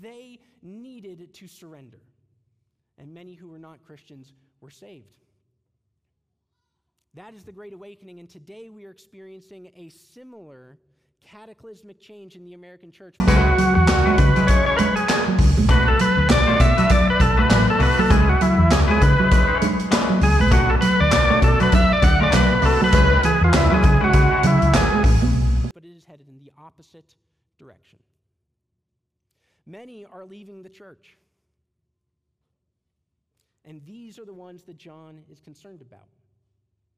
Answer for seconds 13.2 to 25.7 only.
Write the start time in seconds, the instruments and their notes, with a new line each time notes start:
13.27 fingered electric bass C#2, clean electric guitar G#3 C#4 E4 B4, horn section E4 G#4 B4, tonewheel organ F#4, kick, closed hi-hat, muted conga
13.58 clean electric guitar F#3, closed hi-hat, muted conga
13.75 fingered electric bass E2, tonewheel organ F#4, muted clean electric guitar stroke
13.88 fingered electric bass C#2, snare, clap, closed hi-hat, high conga
14.06 clean electric guitar G#3 C#4 E4 B4
14.18 fingered electric bass C#3, tonewheel organ B4, kick, closed hi-hat, low conga
14.35 clean electric guitar F#3 G#3 C#4 E4 B4, closed hi-hat
14.47 clean electric guitar G#3 C#4 E4 B4, tonewheel organ C#5, kick, closed hi-hat
14.66 clean electric guitar G#3 C#4 E4 C#5, tonewheel organ C#5
14.76 clean electric guitar G#3, tonewheel organ A#4 B4, closed hi-hat, muted conga, low conga
14.96 tonewheel organ G#4, closed hi-hat
15.09 snare, clap, closed hi-hat, high conga
15.27 clean electric guitar F#3, high conga
15.38 fingered electric bass C#2, muted clean electric guitar stroke, kick, open hi-hat
15.57 fingered electric bass A#1, clean electric guitar G#3, high conga
15.69 fingered electric bass B1, clean electric guitar A3 D4 F#4 B4, tonewheel organ B4, kick, closed hi-hat, muted conga
15.88 tonewheel organ A4
15.99 clean electric guitar F#3, tonewheel organ B4, closed hi-hat, muted conga
16.17 fingered electric bass D2, muted clean electric guitar stroke
16.29 fingered electric bass B1, tonewheel organ D5, snare, clap, closed hi-hat, high conga
16.47 clean electric guitar A3 D4 F#4 C#5
16.60 fingered electric bass B2, tonewheel organ E5, muted clean electric guitar stroke, kick, closed hi-hat
16.77 clean electric guitar F#3 A3 D4 F#4 B4, closed hi-hat
16.89 clean electric guitar F#3, tonewheel organ D5, kick, closed hi-hat, low conga
17.08 tonewheel organ B4, muted clean electric guitar stroke
17.20 fingered electric bass B1, tonewheel organ A4, kick, closed hi-hat, muted conga, low conga
17.37 clean electric guitar A3 D4 F#4 B4, tonewheel organ B4
17.49 fingered electric bass A1, clean electric guitar F#3, snare, clap, closed hi-hat, high conga
17.68 tonewheel organ A4, high conga
17.79 fingered electric bass C2, clean electric guitar A3 D4 F#4 B4, tonewheel organ B4, muted clean electric guitar stroke, open hi-hat
17.99 clean electric guitar F#3, tonewheel organ A4, high conga
18.09 fingered electric bass C#2, clean electric guitar G#3 C#4 E4 B4, tonewheel organ G#4, kick, closed hi-hat, muted conga
18.29 tonewheel organ F#4
18.41 clean electric guitar F#3, tonewheel organ E4, closed hi-hat, muted conga
18.58 fingered electric bass E2, muted clean electric guitar stroke
18.70 fingered electric bass C#2, tonewheel organ G#4, snare, clap, closed hi-hat, high conga
18.88 clean electric guitar G#3 C#4 E4 B4, tonewheel organ G#4
19.01 fingered electric bass C#3, tonewheel organ B4, kick, closed hi-hat, low conga
19.18 clean electric guitar F#3 G#3 C#4 E4 B4
19.30 clean electric guitar G#3 C#4 E4 B4, kick, closed hi-hat, muted conga
19.47 clean electric guitar G#3 C#4 E4 C#5
19.61 clean electric guitar G#3, closed hi-hat, muted conga, low conga
19.79 closed hi-hat
19.91 clean electric guitar G#3 C#4 E4 B4, snare, clap, closed hi-hat, high conga
20.09 clean electric guitar F#3, high conga
20.21 fingered electric bass C#2, tonewheel organ G#4, muted clean electric guitar stroke, open hi-hat
20.40 fingered electric bass A#1, clean electric guitar G#3, tonewheel organ B4, high conga
20.51 fingered electric bass B1, clean electric guitar A3 D4 F#4 B4, tonewheel organ F#4, kick, closed hi-hat, muted conga
20.70 tonewheel organ A4
20.81 clean electric guitar F#3, tonewheel organ B4, closed hi-hat, muted conga
21.00 fingered electric bass D2, tonewheel organ D5, muted clean electric guitar stroke
21.12 fingered electric bass B1, snare, clap, closed hi-hat, high conga
21.30 clean electric guitar A3 D4 F#4 C#5
21.42 fingered electric bass B2, tonewheel organ A4, muted clean electric guitar stroke, kick, closed hi-hat
21.60 clean electric guitar F#3 A3 D4 F#4 B4, tonewheel organ B4, closed hi-hat
21.72 clean electric guitar F#3, tonewheel organ E5, kick, closed hi-hat, muted conga, low conga
21.91 tonewheel organ D5, muted clean electric guitar stroke
22.02 fingered electric bass D2, tonewheel organ F#5, kick, closed hi-hat, muted conga, low conga
22.20 clean electric guitar A3 D4 F#4 B4, tonewheel organ D5
22.32 fingered electric bass B1, clean electric guitar F#3, tonewheel organ B4, snare, clap, closed hi-hat, high conga
22.51 high conga
22.62 fingered electric bass C2, clean electric guitar A3 D4 F#4 B4, tonewheel organ A4, muted clean electric guitar stroke, open hi-hat
22.81 clean electric guitar F#3, tonewheel organ B4, high conga
22.92 fingered electric bass C#2, clean electric guitar G#3 C#4 E4 B4, horn section E4 G#4 B4, kick, closed hi-hat, muted conga
23.23 clean electric guitar E3, tonewheel organ G#4, closed hi-hat, muted conga
23.41 fingered electric bass E2, tonewheel organ F4, muted clean electric guitar stroke
23.53 fingered electric bass C#2, tonewheel organ E4, snare, clap, closed hi-hat, high conga
23.70 clean electric guitar F#3 G#3 C#4 E4 B4, tonewheel organ G#4
23.83 fingered electric bass C#3, muted clean electric guitar stroke, kick, closed hi-hat, low conga
24.01 clean electric guitar G#3 C#4 E4 B4, tonewheel organ F#4
24.13 fingered electric bass C#3, clean electric guitar G#3 C#4 E4 B4, kick, closed hi-hat, muted conga
24.31 clean electric guitar G#3 C#4 E4 C#5
24.43 fingered electric bass C#3, clean electric guitar F#3, tonewheel organ E4, closed hi-hat, muted conga, low conga
24.62 fingered electric bass C#2, closed hi-hat
24.73 fingered electric bass G#1, tonewheel organ G#4, snare, clap, closed hi-hat, high conga
24.91 clean electric guitar G#3, high conga
25.04 fingered electric bass A1, muted clean electric guitar stroke, kick, open hi-hat
25.22 fingered electric bass A#1, clean electric guitar B3, high conga
25.33 fingered electric bass B1, muted conga
25.64 muted conga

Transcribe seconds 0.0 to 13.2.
they needed to surrender. And many who were not Christians were saved. That is the Great Awakening, and today we are experiencing a similar cataclysmic change in the American church,